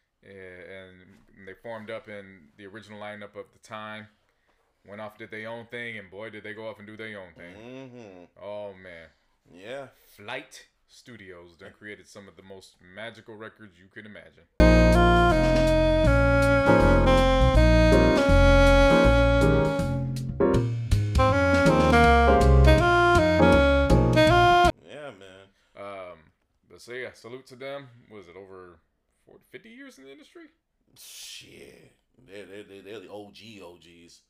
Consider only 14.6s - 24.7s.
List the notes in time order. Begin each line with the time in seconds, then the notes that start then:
Already playing: A#1 F3 A#3 D#4 G#4 C5
14.92 F4, closed hi-hat
15.16 open hi-hat
15.29 F1 D#4, open hi-hat
15.43 snare
15.55 snare
15.67 closed hi-hat
16.04 A#1 C#4, open hi-hat
16.42 closed hi-hat
16.66 A1 F3 A#3 D#4 G#4 C5, open hi-hat
16.79 F1, open hi-hat
17.06 C4
17.17 closed hi-hat
17.40 B1, open hi-hat
17.54 A#1 D#4, open hi-hat
17.92 G3 C4 F4 A#4 C#5, closed hi-hat
18.15 C#4, muted upright bass stroke, snare, open hi-hat
18.29 F1, open hi-hat
18.67 closed hi-hat
18.90 F3 A#3 D#4 G#4 C5, muted upright bass stroke, open hi-hat
19.04 A#1, open hi-hat
19.41 D#3 G#3 C#4 G4 A#4, closed hi-hat
19.65 muted upright bass stroke, open hi-hat
19.79 F1, open hi-hat
20.16 closed hi-hat
20.29 C#2
20.40 F2 G3 C4 F4 A#4 C#5
20.53 A#2, ride
20.91 G#2, hi-hat pedal, ride
21.15 C4, kick, ride
21.28 F2 C#4
21.53 snare
21.65 D#2 F3 A#3 D#4 G#4 C#5, hi-hat pedal, ride
21.69 C4
21.79 snare
21.90 A#3, snare, ride
22.03 C#2, ride
22.27 G#3 C#4 G4 C5 F5
22.40 C2, hi-hat pedal, ride
22.64 D#4, ride
22.78 A#1 F4, ride
23.15 F2 D#4, hi-hat pedal, ride
23.39 F3 A#3 C#4 D#4 G#4 C#5
23.52 C#2, ride
23.89 B1 F3 A#3 D#4 G#4 C#5, hi-hat pedal, ride
24.13 D#4, ride
24.27 A#1, ride
24.31 F4
24.50 muted upright bass stroke
24.64 C2, hi-hat pedal, ride